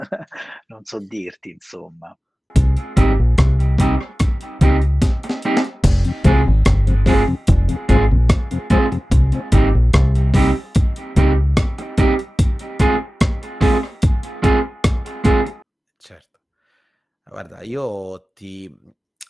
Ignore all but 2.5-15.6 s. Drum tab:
CC |------------------------------------------------|x-----------------------------------------------|------------------------------------------------|------------------------------------------------|
HH |x--x--x-----x--x--x-----x--x--x--x--x--x--x--x--|x--x--x-----x--x--o-----x--x--x-----x--x--x--x--|x--x--x-----x--x--o-----x--x--x-----x--x--x--x--|x--x--x-----x--x--o-----x--x--x-----x--x--x--x--|
SD |------------r-----------r-----------o---o---o---|------------r-----------------------r-----------|------------r-----------------------r-----------|------------r-----------------------r-----------|
BD |o-----o-----o-----o-----o-----o-----o-----------|o-----o-----o-----o-----o-----o-----o-----o-----|o-----o-----o-----o-----o-----o-----o-----o-----|o-----o-----o-----o-----o-----o-----o-----o-----|